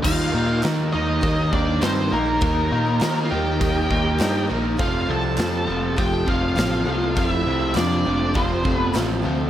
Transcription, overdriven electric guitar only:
0.03 D#3 A#3 D#4
0.32 D#3 A#3 D#4
0.63 D#3 A#3 D#4
0.93 D#3 A#3 D#4
1.22 D#3 A#3 D#4
1.52 D#3 A#3 D#4
1.81 D#3 A#3 D#4
2.12 D#3 A#3 D#4
2.42 D#3 A#3 D#4
2.71 D#3 A#3 D#4
3.02 D#3 A#3 D#4
3.31 D#3 A#3 D#4
3.61 D#3 A#3 D#4
3.91 D#3 A#3 D#4
4.20 D#3 A#3 D#4
4.50 D#3 A#3 D#4
4.79 F2 C3 F3
5.09 F2 C3 F3
5.38 F2 C3 F3
5.67 F2 C3 F3
5.96 F2 C3 F3
6.26 F2 C3 F3
6.56 F2 C3 F3
6.85 F2 C3 F3
7.15 F2 C3 F3
7.46 F2 C3 F3
7.75 F2 C3 F3
8.05 F2 C3 F3
8.34 F2 C3 F3
8.64 F2 C3 F3
8.94 F2 C3 F3
9.24 F2 C3 F3

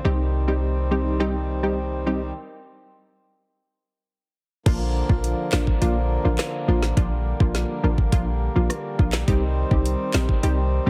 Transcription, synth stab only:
0.04 G3 C4 D#4 G4
0.48 G3 C4 D#4 G4
0.91 G3 C4 D#4 G4
1.20 G3 C4 D#4 G4
1.63 G3 C4 D#4 G4
2.06 G3 C4 D#4 G4
4.66 F3 A#3 D4 F4
5.09 F3 A#3 D4 F4
5.52 F3 A#3 D4 F4
5.81 F3 A#3 D4 F4
6.25 F3 A#3 D4 F4
6.68 F3 A#3 D4 F4
6.97 F3 A#3 D4 F4
7.40 F3 A#3 D4 F4
7.83 F3 A#3 D4 F4
8.12 F3 A#3 D4 F4
8.55 F3 A#3 D4 F4
8.99 F3 A#3 D4 F4
9.28 G3 C4 D#4 G4
9.71 G3 C4 D#4 G4
10.14 G3 C4 D#4 G4
10.43 G3 C4 D#4 G4
10.86 G3

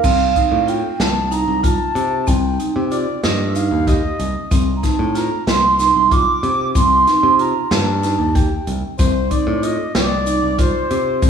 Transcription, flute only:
Already playing: F5
0.69 G5
1.01 A5
1.33 A#5
1.64 A5
2.28 G5
4.76 A#5
4.84 A5
5.17 A#5
5.48 C6
6.12 D6
6.75 C6
7.40 A#5
7.71 A5
8.36 G5

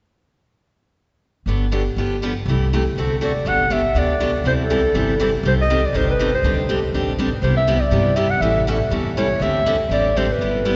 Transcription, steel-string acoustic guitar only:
1.47 D3 F#3 B3 D4 G4
1.72 D3 F#3 B3 D4 G4
1.98 D3 F3 B3 D4 G4
2.22 D3 F3 B3 D4 G4
2.48 C3 E3 A3 E4 G4
2.73 C3 E3 A3 E4 G4
2.98 D3 A3 C4 F#4 A4
3.21 D3 A3 C4 F#4 A4
3.46 D3 F#3 B3 D4 G4
3.70 D3 F#3 B3 D4 G4
3.95 D3 F#3 B3 D4 G4
4.20 D3 F#3 B3 D4 G4
4.45 C3 E3 G3 C4 E4 A4
4.70 C3 E3 G3 C4 E4 A4
4.95 C3 E3 G3 C4 E4 A4
5.20 C3 E3 G3 C4 E4 A4
5.45 C3 D#3 G3 C4 G4 A4
5.70 C3 D#3 G3 C4 G4 A4
5.94 C3 D#3 G3 C4 G4 A4
6.19 C3 D#3 G3 C4 G4 A4
6.44 D3 G3 C4 D4 G4
6.69 D3 G3 C4 D4 G4
6.94 D3 G3 C4 D4 G4
7.18 D3 G3 C4 D4 G4
7.43 C3 G3 B3 E4 G4
7.67 C3 G3 B3 E4 G4
7.91 C3 G3 B3 E4 G4
8.16 C3 G3 B3 E4 G4
8.42 E3 G3 C#4 E4 A4
8.67 E3 G3 C#4 E4 A4
8.91 E3 G3 C#4 E4 A4
9.17 E3 G3 C#4 E4 A4
9.42 D3 G3 C4 D4 G4
9.66 D3 G3 C4 D4 G4
9.91 D3 G3 C4 D4 G4
10.16 D3 G3 C4 D4 G4
10.41 G3 B3 E4 G4
10.65 G3 B3 E4 G4

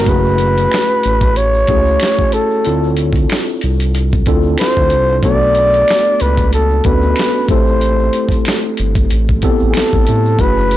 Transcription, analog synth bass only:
0.07 F#1
1.06 A1
1.70 C#2
2.67 D2
3.64 C2
4.28 D2
4.78 D2
4.93 C2
5.24 B1
6.21 C#2
6.86 D2
7.50 A1
8.80 G1
9.12 A1
9.44 A1
9.62 A1
9.76 A1
9.94 A1
10.09 A2
10.40 F#1

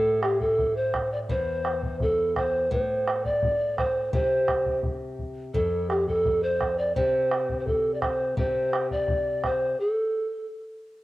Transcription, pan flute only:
Already playing: A4
0.23 G4
0.41 A4
0.76 C5
1.13 D5
1.31 C5
2.02 A4
2.38 C5
2.73 C5
3.25 D5
3.78 C5
4.13 C5
5.54 A4
5.90 G4
6.08 A4
6.43 C5
6.78 D5
6.95 C5
7.60 C5
7.67 A4
7.94 D5
8.02 C5
8.38 C5
8.92 D5
9.45 C5
9.80 A4

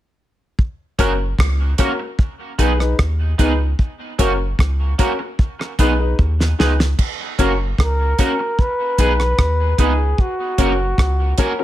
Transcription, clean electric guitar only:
0.99 A#3 C#4 F#4 A#4
1.78 A#3 C#4 F#4 A#4
1.99 muted clean electric guitar stroke
2.59 B3 D#4 G#4 B4
3.38 B3 D#4 G#4 B4
4.19 A#3 C#4 F#4 A#4
4.99 A#3 C#4 F#4 A#4
5.19 muted clean electric guitar stroke
5.59 muted clean electric guitar stroke
5.79 B3 D#4 G#4 B4
6.59 B3 D#4 G#4 B4
7.39 A#3 C#4 F#4 A#4
8.19 A#3 C#4 F#4 A#4
8.39 muted clean electric guitar stroke
8.99 B3 D#4 G#4 B4
9.79 B3 D#4 G#4 B4
10.59 A#3 C#4 F#4 A#4
11.39 A#3 C#4 F#4 A#4
11.59 muted clean electric guitar stroke

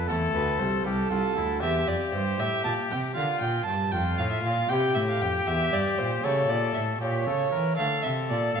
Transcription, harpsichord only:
0.09 E2 A3 C4 E4
0.35 D2
0.61 C2
0.86 C2
1.11 C2
1.36 D2
1.62 E2 C4 G4
1.88 F2
2.13 G2
2.39 A2
2.66 A#2
2.91 C3
3.17 D3 D4 A#4
3.42 A#2
3.68 G2
3.95 F2
4.20 A2
4.45 A#2
4.70 C3 C4 E4 G4
4.96 A2
5.22 F2
5.47 E2
5.74 G2
5.98 A#2
6.24 C#3 A3 E4 G4
6.50 A#2
6.75 A2
7.01 A#2
7.28 C#3
7.55 E3
7.79 D3 A3 D4 A4
8.06 C3
8.32 A#2

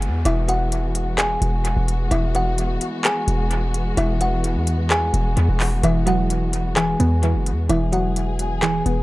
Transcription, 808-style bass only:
0.08 E2
0.25 E1
1.42 E1
1.77 E1
2.11 E1
3.28 E1
3.97 E1
4.56 E2
5.14 E1
5.37 E2
5.49 E1
5.83 E1
7.00 E2
7.35 F#1
7.52 E2
7.70 E1
8.86 E1

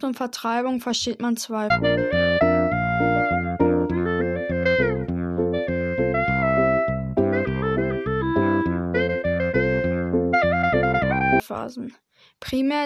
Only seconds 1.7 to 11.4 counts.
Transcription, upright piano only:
1.81 D4 F4 A#4
2.41 D4 F4 A#4
2.99 D4 F4 A#4
3.15 D5
3.31 F5
3.59 D4 F4 A#4 A#5
4.19 C4 F4 A4
4.79 C4 F4 A4
5.37 C4 F4 A4
5.98 C4 F4 A4
6.57 C4 E4 G4
7.17 C4 E4 G4
7.76 C4 E4 G4
8.35 C4 E4 G4
8.93 C4 F4 A4
9.53 C4 F4 A4
10.13 C4 F4 A4
10.73 C4 F4 A4
11.32 C4 E4 G4

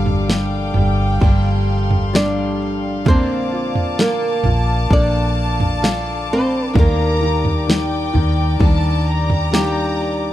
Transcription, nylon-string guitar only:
2.16 D4 D5
3.08 C4 C5
4.01 A#3 A#4
4.93 D4 D5
6.33 C4 C5
6.79 A#3 A#4
9.55 G3 G4

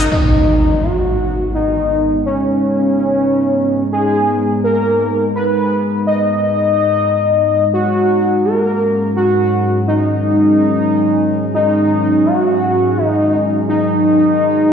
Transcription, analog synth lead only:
0.12 D#4
0.83 F#4
1.54 D#4
2.26 C#4
3.93 G#4
4.64 A#4
5.35 B4
6.07 D#5
7.74 F#4
8.45 A#4
9.16 F#4
9.88 D#4
11.54 D#4
12.26 F#4
12.97 D#4
13.69 D#4

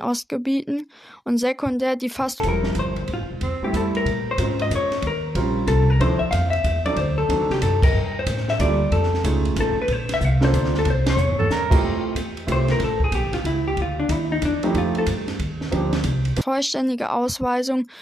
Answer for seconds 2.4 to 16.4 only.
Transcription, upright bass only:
2.43 E1
2.76 G1
3.08 A1
3.20 F1
3.30 E1
3.41 E2
3.62 muted upright bass stroke
3.73 F2
4.05 A#2
4.38 G#2
4.70 F2
5.02 D#2
5.35 A#1
5.67 C2
6.00 D2
6.20 muted upright bass stroke
6.32 F2
6.64 E2
6.97 D2
7.29 D#2
7.40 D2
7.50 C2
7.62 F#2
7.94 G2
8.27 A2
8.59 D2
8.91 F2
9.24 C#2
9.56 A1
9.77 muted upright bass stroke
9.88 A#1
10.21 C2
10.53 D2
10.86 C2
11.17 E2
11.50 G2
11.83 F2
12.15 E2
12.48 C2
12.79 A1
13.12 A#1
13.23 A1
13.34 G1
13.44 C#2
13.77 D2
14.09 D#2
14.42 E2
14.74 F2
15.07 G2
15.40 D#2
15.72 D2
16.04 C2
16.37 A#1

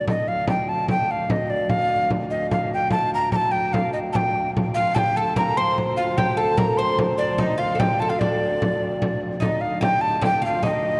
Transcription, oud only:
4.76 F4
4.96 G4
5.17 A4
5.36 A#4
5.57 C5
5.98 F4
6.18 G4
6.37 A4
6.57 A#4
6.79 C5
7.19 D4
7.38 D#4
7.58 F4
7.75 A4
7.80 G4
8.02 A4
8.10 F4
8.21 D4
9.40 D#4
9.81 G4
10.21 G4
10.42 F4
10.63 D#4

